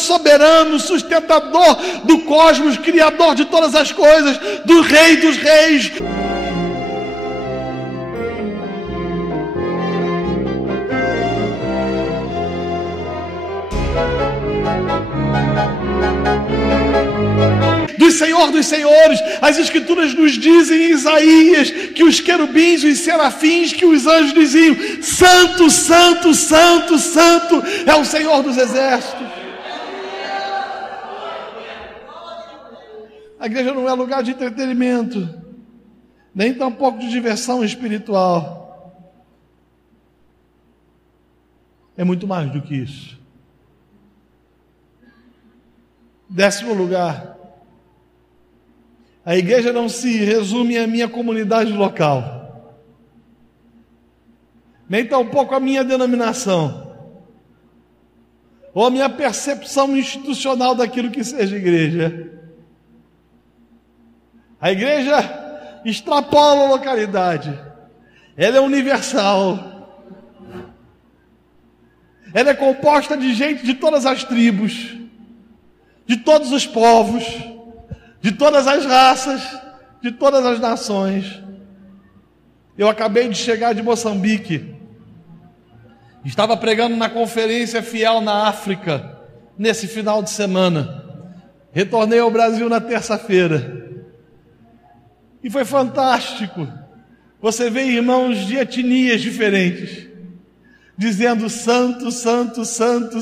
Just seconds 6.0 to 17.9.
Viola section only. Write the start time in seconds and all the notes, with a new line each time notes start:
6.05 C#4 G4
6.75 C4 G#4
7.45 C4 G4
8.63 C4 G#4
9.32 C4 G#4
10.01 C4 G#4
10.67 C4 G#4
10.91 C#4 G4
11.59 C4 A#4
12.29 C4 G#4
13.01 D#4
13.25 F4
13.48 G4
13.72 G#4
13.94 B4
14.18 A4
14.41 G#4
14.64 F#4
14.88 E4
15.10 D#4
15.80 F#4
16.24 G#4
16.47 A4
16.92 G#4
17.49 F#4
17.61 E4
17.83 D#4